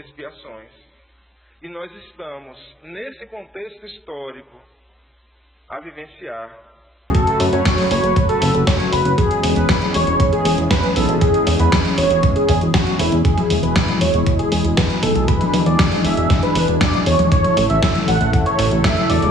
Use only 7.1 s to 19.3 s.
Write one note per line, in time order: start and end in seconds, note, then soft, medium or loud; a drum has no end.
7.10 9.14 C#3 medium
7.10 9.14 F#3 medium
7.10 9.14 A3 medium
7.10 9.14 F#4 medium
7.15 7.45 A4 loud
7.15 9.16 B4 medium
7.15 kick loud
7.15 closed hi-hat medium
7.27 closed hi-hat soft
7.40 7.50 F#2 medium
7.40 open hi-hat loud
7.53 7.63 F#2 medium
7.53 7.83 C#5 loud
7.53 closed hi-hat soft
7.65 kick loud
7.65 snare loud
7.65 closed hi-hat medium
7.78 open hi-hat medium
7.91 8.01 F#1 loud
7.91 8.21 C#5 loud
7.91 open hi-hat loud
8.04 8.14 F#1 medium
8.04 closed hi-hat soft
8.16 kick loud
8.16 closed hi-hat medium
8.29 8.59 A4 loud
8.29 closed hi-hat soft
8.42 8.52 F#1 loud
8.42 open hi-hat loud
8.54 8.64 F#1 medium
8.54 closed hi-hat soft
8.67 8.87 C#5 medium
8.67 kick loud
8.67 snare loud
8.67 closed hi-hat medium
8.80 closed hi-hat soft
8.92 9.03 F#1 loud
8.92 9.13 B4 medium
8.92 open hi-hat loud
9.05 9.15 F#1 medium
9.05 closed hi-hat soft
9.18 13.21 E3 medium
9.18 13.21 G#3 medium
9.18 13.21 B3 medium
9.18 13.21 C#4 medium
9.18 9.48 G#4 loud
9.18 13.21 G#4 medium
9.18 kick loud
9.18 closed hi-hat medium
9.31 closed hi-hat soft
9.43 9.53 E1 medium
9.43 open hi-hat loud
9.56 9.66 E1 medium
9.56 9.86 B4 loud
9.56 closed hi-hat soft
9.69 kick loud
9.69 snare loud
9.69 closed hi-hat medium
9.82 closed hi-hat soft
9.94 10.04 E1 loud
9.94 10.25 C#5 loud
9.94 open hi-hat loud
10.07 10.17 E1 medium
10.07 closed hi-hat soft
10.20 kick loud
10.20 closed hi-hat medium
10.32 10.63 G#4 medium
10.32 closed hi-hat soft
10.45 10.55 E1 medium
10.45 open hi-hat loud
10.58 10.68 E1 medium
10.58 closed hi-hat soft
10.70 10.91 B4 loud
10.70 kick loud
10.70 snare loud
10.70 closed hi-hat medium
10.83 closed hi-hat soft
10.96 11.06 B1 medium
10.96 11.16 A4 medium
10.96 open hi-hat loud
11.09 11.19 B1 medium
11.09 closed hi-hat soft
11.21 11.52 G#4 loud
11.21 kick loud
11.21 closed hi-hat medium
11.34 closed hi-hat soft
11.47 11.57 E2 medium
11.47 open hi-hat loud
11.59 11.70 E2 medium
11.59 11.90 B4 medium
11.59 closed hi-hat soft
11.72 kick loud
11.72 snare loud
11.72 closed hi-hat medium
11.85 open hi-hat medium
11.98 12.08 E1 loud
11.98 12.28 C#5 medium
11.98 open hi-hat loud
12.10 12.20 E1 medium
12.10 closed hi-hat soft
12.23 kick loud
12.23 closed hi-hat medium
12.36 12.66 G#4 medium
12.36 closed hi-hat soft
12.49 12.59 E2 loud
12.49 kick medium
12.49 open hi-hat loud
12.61 12.71 E1 medium
12.61 closed hi-hat soft
12.74 12.94 F#4 medium
12.74 kick loud
12.74 snare loud
12.74 closed hi-hat medium
12.87 closed hi-hat soft
12.99 13.09 E1 loud
12.99 13.20 E4 medium
12.99 open hi-hat loud
13.12 13.22 E2 medium
13.12 closed hi-hat soft
13.25 17.28 B2 medium
13.25 19.30 E3 medium
13.25 17.28 G#3 medium
13.25 15.26 E4 medium
13.25 13.55 G#4 loud
13.25 17.28 G#4 medium
13.25 kick loud
13.25 closed hi-hat medium
13.38 closed hi-hat soft
13.38 high tom medium
13.50 13.60 E1 loud
13.50 open hi-hat loud
13.63 13.73 E1 medium
13.63 13.93 B4 medium
13.63 closed hi-hat soft
13.76 kick loud
13.76 snare loud
13.76 closed hi-hat medium
13.88 closed hi-hat soft
13.88 high tom medium
14.01 14.11 E1 loud
14.01 14.31 C#5 medium
14.01 open hi-hat loud
14.14 14.24 E1 medium
14.14 closed hi-hat soft
14.26 kick loud
14.26 closed hi-hat medium
14.39 14.69 G#4 medium
14.39 closed hi-hat soft
14.52 14.62 E1 medium
14.52 open hi-hat loud
14.65 14.75 E1 medium
14.65 closed hi-hat soft
14.77 14.97 B4 medium
14.77 kick loud
14.77 snare loud
14.77 closed hi-hat medium
14.90 closed hi-hat soft
15.03 15.13 B1 medium
15.03 15.23 A4 medium
15.03 open hi-hat loud
15.15 15.25 B1 medium
15.15 closed hi-hat soft
15.28 17.30 D4 medium
15.28 15.58 B4 loud
15.28 kick loud
15.28 closed hi-hat medium
15.41 closed hi-hat soft
15.41 high tom medium
15.54 15.64 E2 medium
15.54 open hi-hat loud
15.54 high tom medium
15.66 15.76 E2 medium
15.66 15.97 D5 loud
15.66 closed hi-hat soft
15.79 kick loud
15.79 snare loud
15.79 closed hi-hat medium
15.92 open hi-hat medium
15.92 high tom medium
16.04 16.14 E1 loud
16.04 16.35 E5 loud
16.04 open hi-hat loud
16.17 16.27 E1 medium
16.17 closed hi-hat soft
16.30 kick loud
16.30 snare medium
16.30 closed hi-hat medium
16.43 16.73 B4 medium
16.43 closed hi-hat soft
16.55 16.65 E1 medium
16.55 open hi-hat loud
16.68 16.78 E1 medium
16.68 closed hi-hat soft
16.81 17.01 D5 medium
16.81 kick loud
16.81 snare loud
16.81 closed hi-hat medium
16.94 closed hi-hat soft
17.06 17.16 E1 medium
17.06 17.26 C#5 medium
17.06 open hi-hat loud
17.19 17.29 E1 medium
17.19 closed hi-hat soft
17.19 high tom medium
17.32 19.30 C#3 medium
17.32 19.30 A3 medium
17.32 19.30 E4 medium
17.32 19.30 A4 medium
17.32 17.62 C#5 loud
17.32 kick loud
17.32 closed hi-hat medium
17.44 closed hi-hat soft
17.44 high tom medium
17.57 17.67 A1 medium
17.57 open hi-hat loud
17.70 17.80 A1 medium
17.70 18.00 E5 loud
17.70 closed hi-hat soft
17.83 kick loud
17.83 snare loud
17.83 closed hi-hat medium
17.95 closed hi-hat soft
17.95 high tom medium
18.08 18.18 A1 loud
18.08 18.38 F#5 loud
18.08 open hi-hat loud
18.21 18.31 A1 medium
18.21 closed hi-hat soft
18.33 kick loud
18.33 closed hi-hat medium
18.46 18.76 C#5 medium
18.46 closed hi-hat soft
18.59 18.69 A1 loud
18.59 open hi-hat loud
18.71 18.81 A1 medium
18.71 closed hi-hat soft
18.84 19.04 E5 loud
18.84 kick loud
18.84 snare loud
18.84 closed hi-hat medium
18.97 closed hi-hat soft
19.10 19.20 E1 loud
19.10 19.30 D5 medium
19.10 open hi-hat loud
19.22 19.30 E1 medium
19.22 closed hi-hat soft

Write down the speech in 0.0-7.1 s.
expiações. E nós estamos, nesse contexto histórico, a vivenciar